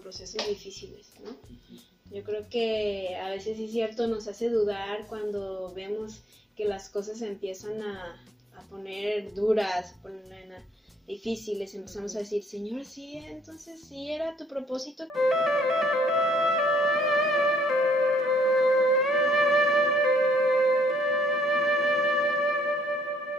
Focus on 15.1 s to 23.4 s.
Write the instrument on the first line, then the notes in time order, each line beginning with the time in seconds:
horsehead fiddle
15.15 C5
15.31 E5
15.46 D5
15.58 C5
15.70 E5
15.81 D5
15.93 C5
16.08 E5
16.58 D5
17.69 C5
18.22 C5
18.95 D5
20.04 C5
20.90 D5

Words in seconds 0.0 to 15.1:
procesos difíciles, ¿no? Yo creo que a veces es cierto, nos hace dudar cuando vemos que las cosas empiezan a, a poner duras, a poner a, difíciles, empezamos a decir, Señor, sí, entonces sí era tu propósito